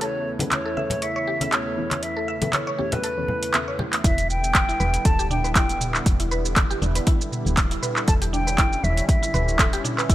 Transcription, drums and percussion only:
0.01 closed hi-hat
0.39 closed hi-hat, high conga, low conga
0.52 clap, closed hi-hat, high conga
0.77 high conga
0.90 closed hi-hat, low conga
1.02 closed hi-hat
1.41 closed hi-hat, high conga
1.52 clap, closed hi-hat
1.91 clap, closed hi-hat, high conga
2.03 closed hi-hat
2.42 closed hi-hat, high conga, low conga
2.53 clap, closed hi-hat, high conga
2.79 high conga
2.92 closed hi-hat, low conga
3.04 closed hi-hat
3.28 low conga
3.43 closed hi-hat
3.54 clap, closed hi-hat
3.79 high conga, low conga
3.93 clap, closed hi-hat
4.04 kick, closed hi-hat, shaker
4.18 closed hi-hat, shaker
4.30 shaker
4.44 shaker
4.55 kick, clap, closed hi-hat, shaker
4.69 shaker
4.80 shaker
4.94 closed hi-hat, shaker
5.05 kick, closed hi-hat, shaker
5.19 shaker
5.30 mid tom, shaker
5.45 shaker
5.56 kick, clap, closed hi-hat, shaker
5.69 closed hi-hat, shaker
5.81 mid tom, shaker
5.95 clap, shaker
6.06 kick, closed hi-hat, shaker
6.20 closed hi-hat, shaker
6.32 shaker
6.45 shaker
6.56 kick, clap, closed hi-hat, shaker
6.71 shaker
6.82 shaker
6.95 closed hi-hat, shaker
7.07 kick, closed hi-hat, shaker
7.21 shaker
7.32 mid tom, shaker
7.47 shaker
7.57 kick, clap, closed hi-hat, shaker
7.71 closed hi-hat, shaker
7.83 mid tom, shaker
7.96 clap, shaker
8.08 kick, closed hi-hat, shaker
8.22 closed hi-hat, shaker
8.34 shaker
8.48 shaker
8.58 kick, clap, closed hi-hat, shaker
8.73 shaker
8.84 shaker
8.97 closed hi-hat, shaker
9.09 kick, closed hi-hat, shaker
9.23 shaker
9.34 mid tom, shaker
9.48 shaker
9.59 kick, clap, closed hi-hat, shaker
9.73 closed hi-hat, shaker
9.85 mid tom, shaker
9.98 clap, shaker
10.10 kick, closed hi-hat, shaker

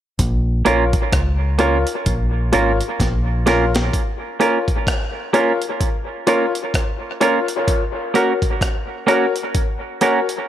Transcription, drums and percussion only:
0.19 kick, closed hi-hat
0.66 closed hi-hat
0.93 kick, closed hi-hat
1.12 kick, cross-stick, closed hi-hat
1.59 closed hi-hat
1.87 closed hi-hat
2.06 kick, closed hi-hat
2.53 closed hi-hat
2.81 closed hi-hat
3.00 kick, snare, closed hi-hat
3.47 snare, closed hi-hat
3.75 snare, closed hi-hat
3.93 kick, closed hi-hat
4.41 closed hi-hat
4.68 kick, closed hi-hat
4.87 kick, cross-stick, closed hi-hat
5.34 closed hi-hat
5.62 closed hi-hat
5.81 kick, closed hi-hat
6.27 closed hi-hat
6.55 closed hi-hat
6.74 kick, cross-stick, closed hi-hat
7.21 closed hi-hat
7.48 closed hi-hat
7.68 kick, closed hi-hat
8.15 closed hi-hat
8.42 kick, closed hi-hat
8.61 kick, cross-stick, closed hi-hat
9.08 closed hi-hat
9.36 closed hi-hat
9.55 kick, closed hi-hat
10.01 closed hi-hat
10.29 closed hi-hat

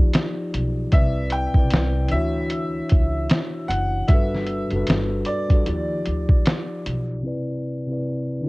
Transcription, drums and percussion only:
0.13 snare, closed hi-hat
0.54 closed hi-hat
0.92 kick, closed hi-hat
1.30 closed hi-hat
1.54 kick
1.71 snare, closed hi-hat
2.08 closed hi-hat
2.50 closed hi-hat
2.90 kick, closed hi-hat
3.30 snare, closed hi-hat
3.71 closed hi-hat
4.08 kick, closed hi-hat
4.35 snare
4.47 closed hi-hat
4.71 closed hi-hat
4.87 snare, closed hi-hat
5.25 closed hi-hat
5.50 kick, closed hi-hat
5.66 closed hi-hat
6.06 closed hi-hat
6.29 kick
6.46 snare, closed hi-hat
6.86 closed hi-hat

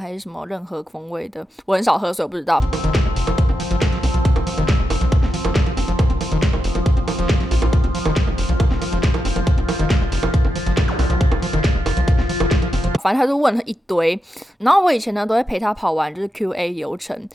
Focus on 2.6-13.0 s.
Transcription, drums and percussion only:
2.62 closed hi-hat
2.73 open hi-hat, high bongo
2.84 closed hi-hat
2.95 kick, snare, closed hi-hat, high bongo
3.16 open hi-hat
3.27 closed hi-hat, high bongo
3.38 kick, closed hi-hat
3.49 high bongo
3.60 open hi-hat
3.71 closed hi-hat
3.82 kick, snare, closed hi-hat, high bongo
3.92 snare, closed hi-hat
4.03 open hi-hat, high bongo
4.14 closed hi-hat
4.25 kick, closed hi-hat
4.36 closed hi-hat, high bongo
4.47 open hi-hat
4.58 closed hi-hat, high bongo
4.69 kick, snare, closed hi-hat
4.90 open hi-hat, high bongo
5.01 closed hi-hat
5.12 kick, closed hi-hat, high bongo
5.23 snare
5.34 open hi-hat
5.45 closed hi-hat, high bongo
5.55 kick, snare, closed hi-hat
5.66 closed hi-hat, high bongo
5.77 open hi-hat
5.88 closed hi-hat
5.99 kick, closed hi-hat, high bongo
6.10 closed hi-hat
6.21 open hi-hat, high bongo
6.32 closed hi-hat
6.42 kick, snare, closed hi-hat
6.53 high bongo
6.64 open hi-hat
6.75 closed hi-hat, high bongo
6.86 kick, closed hi-hat
6.97 closed hi-hat
7.08 open hi-hat, high bongo
7.19 closed hi-hat
7.29 kick, snare, closed hi-hat, high bongo
7.40 snare, closed hi-hat
7.51 open hi-hat
7.62 closed hi-hat, high bongo
7.73 kick, closed hi-hat, high bongo
7.84 closed hi-hat
7.95 open hi-hat
8.06 closed hi-hat, high bongo
8.16 kick, snare, closed hi-hat
8.27 high bongo
8.38 open hi-hat
8.49 closed hi-hat
8.60 kick, closed hi-hat, high bongo
8.71 snare
8.82 open hi-hat, high bongo
8.92 closed hi-hat
9.03 kick, snare, closed hi-hat
9.14 closed hi-hat, high bongo
9.25 open hi-hat
9.36 closed hi-hat, high bongo
9.47 kick, closed hi-hat
9.58 closed hi-hat
9.69 open hi-hat, high bongo
9.79 closed hi-hat
9.90 kick, snare, closed hi-hat, high bongo
10.12 open hi-hat
10.23 closed hi-hat, high bongo
10.34 kick, closed hi-hat
10.45 high bongo
10.56 open hi-hat
10.66 closed hi-hat
10.77 kick, snare, closed hi-hat, high bongo
10.88 snare, closed hi-hat
10.99 open hi-hat, high bongo
11.10 closed hi-hat
11.21 kick, closed hi-hat
11.32 closed hi-hat, high bongo
11.42 open hi-hat
11.53 closed hi-hat, high bongo
11.64 kick, snare, closed hi-hat
11.86 open hi-hat, high bongo
11.97 closed hi-hat
12.08 kick, closed hi-hat, high bongo
12.19 snare
12.29 open hi-hat
12.40 closed hi-hat, high bongo
12.51 kick, snare, closed hi-hat
12.62 closed hi-hat, high bongo
12.73 open hi-hat
12.84 closed hi-hat
12.95 kick, closed hi-hat, high bongo

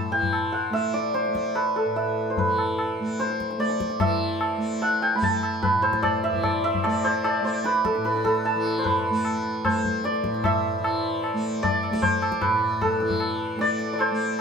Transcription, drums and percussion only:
0.12 tabla te
0.23 tabla ge
0.33 tabla na
0.73 tabla te
0.94 tabla te
1.15 tabla te
1.25 tabla te
1.35 tabla ke
1.46 tabla te
1.55 tabla na
1.97 tabla tin
2.37 tabla tin, tabla ge
2.58 tabla na
2.79 tabla na
3.20 tabla te
3.30 tabla te
3.40 tabla ke
3.51 tabla te
3.60 tabla te
3.70 tabla te
3.80 tabla ke
3.90 tabla te
4.00 tabla na, tabla ge
4.41 tabla na
4.82 tabla na
5.02 tabla na
5.22 tabla tin, tabla ge
5.43 tabla na
5.63 tabla tin, tabla ge
5.83 tabla na
5.93 tabla ke
6.03 tabla na, tabla ge
6.24 tabla te
6.33 tabla ge
6.43 tabla na, tabla ge
6.64 tabla te
6.74 tabla ge
6.84 tabla na
7.04 tabla na
7.24 tabla na
7.64 tabla te
7.74 tabla te
7.85 tabla ke
7.95 tabla te
8.05 tabla te
8.15 tabla te
8.25 tabla ke
8.35 tabla te
8.44 tabla tin
8.65 tabla na
8.85 tabla tin, tabla ge
9.25 tabla na
9.65 tabla na, tabla ge
9.84 tabla ge
10.04 tabla te
10.14 tabla te
10.24 tabla ke
10.34 tabla te
10.44 tabla na, tabla ge
10.84 tabla na
11.24 tabla na
11.64 tabla tin, tabla ge
11.83 tabla na
11.93 tabla ke
12.02 tabla tin, tabla ge
12.22 tabla na
12.32 tabla ke
12.41 tabla na, tabla ge
12.81 tabla na, tabla ge
13.00 tabla te
13.10 tabla ge
13.20 tabla na
13.59 tabla te
13.79 tabla te
13.99 tabla na

